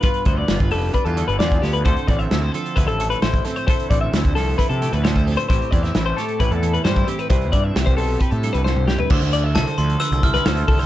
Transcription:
<<
  \new Staff \with { instrumentName = "Glockenspiel" } { \time 4/4 \key d \dorian \tempo 4 = 132 r1 | r1 | r1 | r1 |
r1 | r4 a''8 c'''8 e'''8 f'''4 r8 | }
  \new Staff \with { instrumentName = "Clean electric guitar" } { \time 4/4 \key d \dorian b'8 c''16 d''8 b'16 a'8 b'16 a'8 b'16 d''8 g'16 b'16 | c''8 d''16 e''8 c''16 a'8 b'16 a'8 b'16 c''8 a'16 c''16 | c''8 d''16 e''8 c''16 a'8 b'16 a'8 b'16 c''8 a'16 c''16 | c''8 d''16 e''8 c''16 a'8 b'16 a'8 b'16 c''8 g'16 b'16 |
c''8 d''16 e''8 c''16 a'8 b'16 a'8 b'16 c''8 g'16 b'16 | c''8 d''16 e''8 c''16 a'8 b'16 a'8 b'16 c''8 a'16 c''16 | }
  \new Staff \with { instrumentName = "Clean electric guitar" } { \time 4/4 \key d \dorian << { <b f' b'>8 b8 f'8 b'8 d'16 f'16 a'8 f'8 b8 | <c' e' a'>8 c'8 e'8 a'8 e'8 a'8 e'8 c'8 | <c' e' a'>8 c'8 e'8 a'8 e'8 g'16 a'16 d'16 e'16 c'8 | <c' e' g'>8 c'8 e'8 g'8 e'8 a'8 d'16 e'16 c'8 |
<e' g' b'>8 e'8 g'8 a'8 g'8 a'8 g'8 e'8 | e'4 a'4. e'8 a'4 | } \\ { g,4. g4 d4. | d4. f4 a,4. | d4. f4 a,4. | a,4. a4 e4. |
c4. c'4 g,4. | d4. f4 d4. | } >> }
  \new Staff \with { instrumentName = "Picked electric bass" } { \clef bass \time 4/4 \key d \dorian r8 d,8 g,,16 g,,16 f,,8 r16 e,8 g,,16 e,8 d,8 | d,16 r16 a,,8 d,8 r8 d,16 a,,8. a,,8 r8 | r8 a,,8 d,16 d,16 c,8 r16 c8 d,4~ d,16 | a,,16 r16 e,8 a,,8 r8 a,,16 e,8. g,8 r8 |
c,8 g,8 c,16 c,16 b,,8 r16 a,8 c,4~ c,16 | d,16 d,8. c,16 r16 d,8 r16 c,8. d,8 c,8 | }
  \new DrumStaff \with { instrumentName = "Drums" } \drummode { \time 4/4 <hh bd>16 hh16 <hh bd>8 <hh sn>16 <hh bd>16 hho8 <hh bd>16 hh16 hh16 hh16 <hh sn>16 <hh bd>16 <hho sn>16 hh16 | <hh bd>16 hh16 <hh bd>16 hh16 <hh sn>8 hh16 hh16 <hh bd>16 hh16 hh16 hh16 <hh sn>16 <hh bd>16 <hh sn>16 hh16 | <hh bd>16 hh16 <hh bd>8 <hh sn>16 <hh bd>16 <hho sn>8 <hh bd>16 hh16 hh16 hh16 <hh sn>16 <hh bd>16 hho16 hh16 | <hh bd>16 hh16 <hh bd>16 <hh sn>16 <hh sn>8 <hh sn>16 hh16 <hh bd>16 hh16 hh16 hh16 <hh sn>16 <hh bd>16 hh16 hh16 |
<hh bd>16 hh16 <hh bd>8 <hh sn>16 <hh bd>16 hho8 <hh bd>16 hh16 hh16 hh16 sn16 toml16 sn16 tomfh16 | <cymc bd>16 hh16 hh8 <hh sn>16 hh16 hh16 hh16 hh16 hh16 <hh bd>16 <hh sn>16 <hh sn>16 hh16 <hho bd>16 hh16 | }
>>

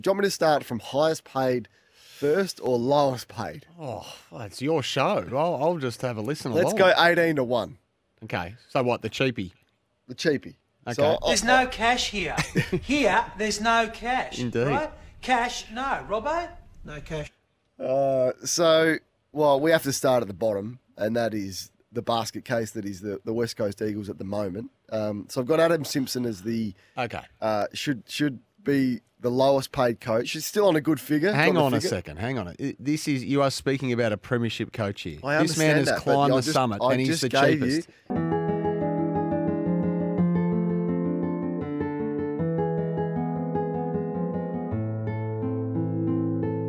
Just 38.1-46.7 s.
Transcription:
\new Staff \with { instrumentName = "Nylon-string guitar" } { \time 3/4 \key e \phrygian \tempo 4 = 86 << { r16 gis'8 r2 r16 | r16 a'8 r4. a'8 r16 | r16 gis'8 r2 r16 | r8 a'8. r4. r16 | } \\ { e8 gis16 gis'16 d'16 e'16 gis'16 d'16 gis16 f16 gis16 d'16 | f8 a16 a'16 c'16 d'16 a'16 c'16 d8 a16 a'16 | e8 gis16 gis'16 b16 c'16 gis'16 b16 gis16 f16 gis16 b16 | a,4 c'8 e8 c'8 a'8 | } >> }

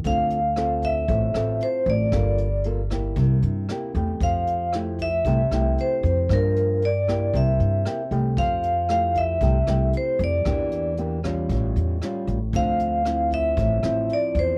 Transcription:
<<
  \new Staff \with { instrumentName = "Vibraphone" } { \time 4/4 \key f \major \tempo 4 = 115 f''4. e''4. c''8 d''8~ | d''4 r2. | f''4 r8 e''4. c''4 | bes'4 d''4 e''4. r8 |
f''4 f''8 e''4. c''8 d''8~ | d''4 r2. | f''4. e''4. d''8 c''8 | }
  \new Staff \with { instrumentName = "Nylon-string guitar" } { \time 4/4 \key f \major << { <c' f' a'>8 r8 <c' f' a'>4 <c' f' a'>8 <c' f' a'>4. | <bes f' a'>8 r8 <bes f' a'>8 <bes e' g'>4. <bes e' g'>8 <a g'>8~ | <a g'>4 <a e' g'>8 r8 <a e' g'>8 <a e' g'>4. | <f bes d'>4 r8 <bes e' g'>4. <bes e' g'>8 <a g'>8~ |
<a g'>4 <a e' g'>4 <a e' g'>8 <a e' g'>4. | <bes d' g'>4 <bes d' g'>8 <g des' f'>4. <g cis' f'>8 r8 | <f c'>4 <f c' e'>4. <f c' e'>4. | } \\ { d2 a,2 | g2 c2 | f2 c2 | g,2 c2 |
f2 c2 | e2 a,2 | d2 a,2 | } >> }
  \new Staff \with { instrumentName = "Upright bass" } { \clef bass \time 4/4 \key f \major d,2 a,,8 a,,8 r8 a,,8 | g,,2 c,8 g,8 r8 e,8 | f,2 c,8 c,8 r8 f,8 | g,2 c,8 g,8 r8 c,8 |
f,2 c,8 c,8 r8 f,8 | e,2 a,,8 e,8 r8 a,,8 | d,2 a,,8 a,,8 r8 e,8 | }
  \new DrumStaff \with { instrumentName = "Drums" } \drummode { \time 4/4 <hh bd>8 hh8 <hh ss>8 <hh bd>8 <hh bd>8 <hh ss>8 hh8 <hh bd>8 | <hh bd ss>8 hh8 hh8 <hh bd ss>8 <hh bd>8 hh8 <hh ss>8 <hh bd>8 | <hh bd>8 hh8 <hh ss>8 <hh bd>8 <hh bd>8 <hh ss>8 hh8 <hh bd>8 | <hh bd ss>8 hh8 hh8 <hh bd ss>8 <hh bd>8 hh8 <hh ss>8 <hh bd>8 |
<hh bd>8 hh8 <hh ss>8 <hh bd>8 <hh bd>8 <hh ss>8 hh8 <hh bd>8 | <hh bd ss>8 hh8 hh8 <hh bd ss>8 <hh bd>8 hh8 <hh ss>8 <hh bd>8 | <hh bd>8 hh8 <hh ss>8 <hh bd>8 <hh bd>8 <hh ss>8 hh8 <hh bd>8 | }
>>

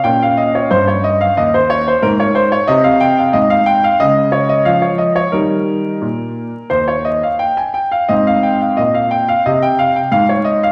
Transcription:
<<
  \new Staff \with { instrumentName = "Grand piano" } { \time 4/4 \key aes \major \tempo 4 = 90 << { g''16 f''16 ees''16 des''16 c''16 des''16 ees''16 f''16 ees''16 c''16 des''16 c''16 bes'16 des''16 c''16 des''16 | ees''16 f''16 g''16 f''16 ees''16 f''16 g''16 f''16 ees''8 des''16 ees''16 f''16 des''16 ees''16 des''16 | bes'2 c''16 des''16 ees''16 f''16 g''16 aes''16 g''16 f''16 | ees''16 f''16 g''16 f''16 ees''16 f''16 g''16 f''16 ees''16 g''16 f''16 g''16 f''16 des''16 ees''16 f''16 | } \\ { des'1 | c'2 aes2 | r1 | c'1 | } >> }
  \new Staff \with { instrumentName = "Grand piano" } { \clef bass \time 4/4 \key aes \major bes,4 g,4 ees,4 aes,4 | c4 aes,4 des4 f4 | <ees g ees'>4 bes,4 ees,4 r4 | aes,4 bes,4 c4 aes,4 | }
>>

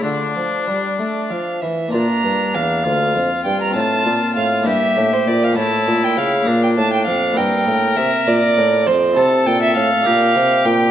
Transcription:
<<
  \new Staff \with { instrumentName = "Violin" } { \time 6/8 \key bes \lydian \tempo 4. = 66 d''4. d''8 f''8 e''8 | bes''4 f''4. g''16 bes''16 | a''4 f''8 e''8. c''16 d''16 f''16 | a''8. g''16 f''8. g''16 a''16 g''16 f''8 |
g''4 e''8 d''4 c''8 | a''8 g''16 e''16 f''4. g''8 | }
  \new Staff \with { instrumentName = "Oboe" } { \time 6/8 \key bes \lydian d'2~ d'8 r8 | d'4. f'4.~ | f'4. g'4. | e'4. d'4. |
bes'2~ bes'8 r8 | a'4. g'4. | }
  \new Staff \with { instrumentName = "Harpsichord" } { \time 6/8 \key bes \lydian <a d' f'>2. | <bes d' f'>2. | <c' f'>4. <bes d' e'>4. | <a cis' e'>4. <bes d' bes'>4. |
<bes e' bes'>2. | <c' e' a'>4. <d' g' bes'>4. | }
  \new Staff \with { instrumentName = "Harpsichord" } { \clef bass \time 6/8 \key bes \lydian d8 f8 g8 a8 f8 e8 | bes,8 g,8 e,8 d,8 f,8 g,8 | a,8 bes,8 a,8 g,8 a,8 bes,8 | a,8 bes,8 cis8 bes,8 a,8 f,8 |
g,8 a,8 c8 bes,8 a,8 f,8 | c8 bes,8 a,8 bes,8 c8 bes,8 | }
  \new Staff \with { instrumentName = "Bassoon" } { \clef bass \time 6/8 \key bes \lydian d8 f8 g8 a8 f8 e8 | bes,8 g,8 e,8 d,8 f,8 g,8 | a,8 bes,8 a,8 g,8 a,8 bes,8 | a,8 bes,8 cis8 bes,8 a,8 f,8 |
g,8 a,8 c8 bes,8 a,8 f,8 | c8 bes,8 a,8 bes,8 c8 bes,8 | }
>>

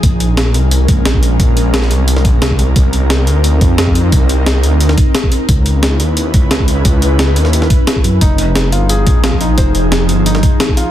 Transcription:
<<
  \new Staff \with { instrumentName = "Felt piano" } { \time 4/4 \key f \minor \tempo 4 = 176 r1 | r1 | r1 | r1 |
r1 | r1 | ees'8 r4 f'8 aes'8 r8 f'16 r16 ees'16 r16 | c''8 r4. ees'8 r4 f'8 | }
  \new Staff \with { instrumentName = "Ambient pad" } { \time 4/4 \key f \minor << { bes'1~ | bes'1~ | bes'1~ | bes'1 |
ces''1~ | ces''1 | aes'1~ | aes'1 | } \\ { <aes des'>1~ | <aes des'>2.~ <aes des'>8 <c' ees'>8~ | <c' ees'>1~ | <c' ees'>1 |
<des' fes'>1~ | <des' fes'>1 | <f ees'>1~ | <f ees'>1 | } >> }
  \new Staff \with { instrumentName = "Detuned saw bass" } { \clef bass \time 4/4 \key f \minor bes,,4. c,4 bes,,4. | bes,,4. c,4 bes,,8 c,4 | c,4. d,4 f,4. | c,4. d,4 r4. |
des,4. ees,4 des,4. | des,4. ees,4 r4 ges,8 | f,,4. g,,4 bes,,4. | f,,4. g,,4 r4. | }
  \new DrumStaff \with { instrumentName = "Drums" } \drummode { \time 4/4 <hh bd>8 hh8 <hh sn>8 hh8 hh8 <hh bd>8 <hh sn>16 bd16 hh8 | <hh bd>8 hh8 <hh sn>16 sn16 hh8 hh16 sn16 <hh bd>8 <hh sn>16 bd16 hh8 | <hh bd>8 hh8 <hh sn>8 hh8 hh8 <hh bd>8 <hh sn>16 bd16 hh8 | <hh bd>8 hh8 <hh sn>8 hh8 hh16 sn16 <hh bd>8 <hh sn>16 bd16 hh8 |
<hh bd>8 hh8 <hh sn>8 hh8 hh8 <hh bd>8 <hh sn>16 bd16 hh8 | <hh bd>8 hh8 <hh sn>8 hh16 sn16 hh16 sn16 <hh bd>8 <hh sn>16 bd16 hh8 | <hh bd>8 hh8 <hh sn>8 hh8 hh8 <hh bd>8 <hh sn>16 bd16 hh8 | <hh bd>8 hh8 <hh sn>8 hh8 hh16 sn16 <hh bd>8 <hh sn>16 bd16 hh8 | }
>>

